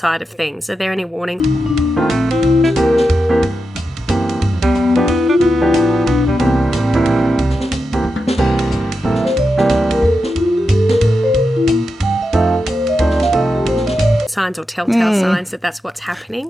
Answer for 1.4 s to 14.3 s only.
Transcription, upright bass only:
X:1
M:3/4
L:1/8
Q:"Swing" 1/4=182
K:Cmix
V:1 name="Upright bass" clef=bass
(3C,, A,,, F,,, _E,,2 B,,,2 | C,,2 D,,2 E,,2 | G,,2 (3E,, C,, B,,, ^F,,2 | (3G,, F,, D,, F,,2 E,,2 |
D,,2 A,,,2 =B,,,2 | C,,2 A,,,2 B,,,2 | C,, z D,,2 E,,2 | C,,2 G,,,2 B,,, z |
C,,2 D,,2 E,, z | F,,2 G,,2 A,,2 | C,2 B,, z G,, z | F,,2 _E,,2 D,,2 |
C,,2 B,,,2 A,,, z |]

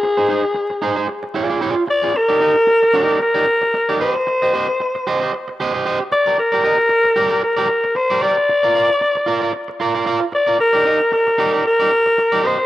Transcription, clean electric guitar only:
X:1
M:4/4
L:1/16
Q:"Swing 16ths" 1/4=114
K:Fphr
V:1 name="Clean electric guitar"
z [EAc] [EAc] z3 [EAc] [EAc] z2 [FA=d] [FAd] [FAd]2 z [FAd] | [K:Eb] z [EGd] [EGe] z3 [EGd] [EGd] z [EGd] z3 [EGd] [Gce] z | z [Gce] [Gce] z3 [Gce] [Gce] z2 [Gce] [Gce] [Gce] z2 [GBd] | z [GBd] [GBe] z3 [GBd] [GBd] z [GBd] z3 [GBd] [GBd] z |
z [FBd] [FBd] z3 [FBd] [FBd] z2 [FBd] [FBd] [FBd] z2 [FBd] | z [EGd] [EGe] z3 [EGd] [EGd] z [EGd] z3 [EGd] [Gce] z |]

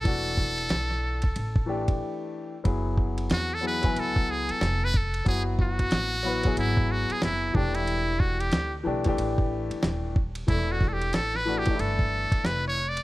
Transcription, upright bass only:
X:1
M:4/4
L:1/16
Q:"Swing 16ths" 1/4=92
K:F#phr
V:1 name="Upright bass" clef=bass
E,,,4 B,,,4 A,,,4 z4 | F,,,4 E,,4 C,,3 z ^E,,,4 | F,,,4 A,,,4 ^G,,,3 z F,,,2 E,,,2- | E,,,4 D,,2 B,,,2 A,,,3 z ^D,,,4 |
E,,,4 A,,,4 G,,,3 z ^E,,,4 |]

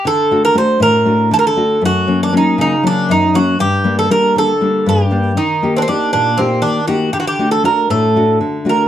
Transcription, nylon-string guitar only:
X:1
M:7/8
L:1/8
Q:1/4=118
K:none
V:1 name="Nylon-string guitar"
D, [A,D^F] [A,DF] A,, [A,DF] D, [A,DF] | ^F,, [^F,^A,^C] [F,A,C] ^C, [F,A,C] F,, [F,A,C] | G,, [G,_B,D] [G,B,D] D, [G,B,D] G,, [G,B,D] | _E, [_B,_EG] [B,EG] _B,, [B,EG] E, [B,EG] |
D, [A,D^F] [A,DF] A,, [A,DF] D, [A,DF] |]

